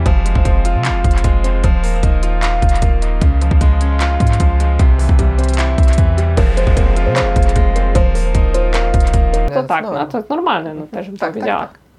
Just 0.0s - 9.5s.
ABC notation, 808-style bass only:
X:1
M:4/4
L:1/16
Q:1/4=152
K:Fm
V:1 name="808-style bass" clef=bass
F,,,3 F,,,4 C,3/2 F,,,3/2 F,,,2 F,,,4 | E,,,4 E,,,6 E,,,2 E,,,4 | D,,3 D,,6- D,, A,,2 D,,4 | C,,3 C,,6- C,, C,,2 =E,,4 |
F,,,3 F,,,4 C,3/2 F,,,3/2 F,,,2 F,,,4 | E,,,4 E,,,6 E,,,2 E,,,4 |]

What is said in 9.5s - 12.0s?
no, to, to tak, no. no to jest normalne, no też bym Tak, tak, powiedziała. tak.